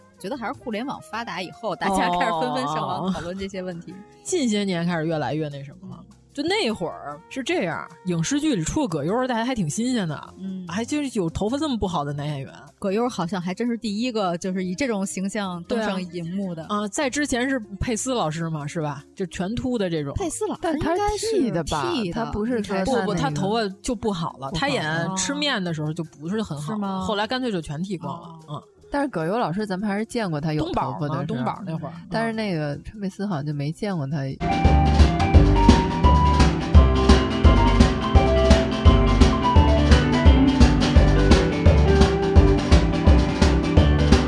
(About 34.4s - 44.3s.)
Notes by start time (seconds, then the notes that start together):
Already playing: G3
34.49 G2 E3 G3 B3 D4 G4 D5 G5 B5, muted upright bass stroke, snare
34.64 D2 G2 D3 F3 G3 B3 D4 G4 D5 G5 A5, kick, snare
34.85 G2 F3 G3 B3 D4 G4 D5 G5 B5, snare
34.93 snare
34.98 G2 E3 G3 B3 D4 G4 D5 F5 G5 D6, kick, snare, hi-hat pedal
35.19 G2 E3 G3 B3 D4 G4 D5 G5 B5, muted upright bass stroke, floor tom
35.33 G1 G2 D3 G3 B3 D4 G4 D5 G5 B5, kick, snare
35.45 snare
35.55 G2 D3 G3 B3 D4 G4 D5 G5 A5 A#5, snare
35.62 snare
35.68 G2 E3 G3 B3 D4 G5, kick, snare, hi-hat pedal
35.90 G2 E3 G3 B3 D4 G4 D5 G5 B5, muted upright bass stroke, snare
36.03 D2 G2 D3 F3 G3 B3 D4 G4 D5 G5 B5, kick, snare
36.14 snare
36.24 G2 F3 G3 B3 D4 G4 D5 G5, snare
36.32 snare
36.39 G2 E3 G3 D4 D5 G5 A5, kick, snare, hi-hat pedal
36.60 G2 E3 G3 B3 D4 G4 D5 G5 B5, muted upright bass stroke, snare
36.73 C2 C3 G3 C4 E4 G4 E5 G5 C6, kick, snare
36.94 C3 G3 C4 E4 G4 E5 G5 C6, snare
37.03 snare
37.09 C3 G3 A3 C4 E4 G4 E5 G5 C6, kick, snare, hi-hat pedal
37.30 C3 A3 C4 E4 G4 E5 G5 D6, muted upright bass stroke, snare
37.43 G1 C3 G3 A#3 C4 E4 G4 E5 G5 C6, kick, snare
37.55 A#5, snare
37.65 C3 A#3 C4 E4 G4 E5 G5 C6, snare
37.73 snare
37.79 C3 G3 A3 C4 E4 E5 G5 C6, kick, snare, hi-hat pedal
38.00 C3 A3 C4 E4 G4 E5 G5 B5 C6, muted upright bass stroke, snare
38.14 C2 C3 G3 C4 E4 G4 E5 G5 D6, kick, snare
38.26 E5, snare
38.36 C3 G3 C4 E4 G4 E5 G5 D6, snare
38.44 snare
38.49 C3 G3 A3 C4 E4 G4 E5 G5 B5, kick, snare, hi-hat pedal
38.71 C3 A3 C4 E4 G4 E5 G5 C6, muted upright bass stroke, snare
38.85 G1 C3 G3 A#3 C4 E4 G4 E5 G5 C6, kick, snare
39.06 C3 A#3 C4 E4 G4 E5 G5 C6, snare
39.14 snare
39.20 C3 G3 A3 C4 E4 G4 E5 G5 D6, kick, snare, hi-hat pedal
39.33 C6
39.41 C3 A3 C4 E4 G4 E5 G5 B5 C6, muted upright bass stroke, snare
39.55 D2 D3 F#3 A3 C4 D4 A4 D5 F#5 A5, kick, snare
39.67 E5, snare
39.75 D3 A3 C4 D4 A4 D5 F#5 B5, snare
39.85 snare
39.89 D3 F#3 B3 C4 D4 A4 B4 D5 F#5 A5, kick, snare, hi-hat pedal
40.02 A4
40.11 D3 B3 C4 D4 E4 A4 D5 F#5 A5, muted upright bass stroke, snare
40.25 B1 D3 F#3 C4 D4 A4 D5 F#5 A5, kick, snare
40.37 D4
40.46 D3 C4 D4 A4 D5 F#5 A5, muted upright bass stroke, snare
40.54 snare
40.59 A1 D3 F#3 B3 C4 D4 A4 D5 F#5 A5, kick, snare, hi-hat pedal
40.81 D3 B3 C4 D4 A4 D5 F#5 A5, muted upright bass stroke, snare
40.95 G1 G2 D3 G3 B3 D4 G4 D5 G5 B5, kick, snare
41.06 snare
41.16 G2 D3 G3 B3 D4 G4 B4 D5 G5 B5, snare
41.24 snare
41.30 G2 E3 G3 B3 G4 D5 G5 B5, kick, snare, hi-hat pedal
41.51 G2 E3 G3 B3 D4 G4 A4 D5 G5 B5, muted upright bass stroke, snare
41.65 D2 G2 D3 F3 G3 B3 D4 G4 D5 G5 B5, kick, snare
41.76 snare
41.86 G2 F3 G3 B3 D4 G4 D5 G5 A5, snare
41.94 snare
42.01 G2 E3 G3 B3 D4 G4 D5 G5 B5, kick, snare, hi-hat pedal
42.21 G2 E3 G3 B3 D4 G4 D5 G5 A5, muted upright bass stroke, snare
42.35 G1 G2 D3 G3 B3 D4 G4 D5 G5 B5, kick, snare
42.46 snare
42.57 G2 D3 G3 B3 D4 G4 D5 G5 B5, muted upright bass stroke, snare
42.64 snare
42.70 A1 G2 E3 G3 B3 D4 D5 G5 B5, kick, snare, hi-hat pedal
42.74 G4
42.92 G2 E3 G3 B3 D4 G4 D5 G5 B5, muted upright bass stroke, snare
43.05 B1 G2 D3 F3 G3 B3 G4 D5 G5 B5, kick, snare
43.09 D4
43.17 snare
43.26 G2 F3 D4 G4 D5 G5 B5, muted upright bass stroke, snare
43.30 G3 B3
43.34 snare
43.41 C2 G2 E3 G3 B3 D4 G4 D5 G5 A5, kick, snare, hi-hat pedal
43.62 G2 E3 B3 D4 G4 D5 G5 B5, muted upright bass stroke, snare
43.66 G3
43.76 D2 D3 F#3 A3 C4 D4 A4 D5 F#5 A5, kick, snare
43.97 D3 A3 C4 D4 A4 B4 D5 A5, snare
44.05 snare
44.12 D3 F#3 B3 C4 D4 A4 D5 F#5 A5, kick, snare, hi-hat pedal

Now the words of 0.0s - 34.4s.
觉得还是互联网发达以后，大家开始纷纷上网讨论这些问题。近些年开始越来越那什么了。就那会儿是这样，影视剧里出个葛优，大家还挺新鲜的，嗯，还就是有头发这么不好的男演员。葛优好像还真是第一个，就是以这种形象登上荧幕的啊。在之前是佩斯老师嘛，是吧？就全秃的这种。佩斯老师，但他是剃的吧？他不是说不不，他头发就不好了。他演吃面的时候就不是很好，是吗？后来干脆就全剃光了，嗯。但是葛优老师，咱们还是见过他有头发的，东宝那会儿。但是那个陈佩斯好像就没见过他。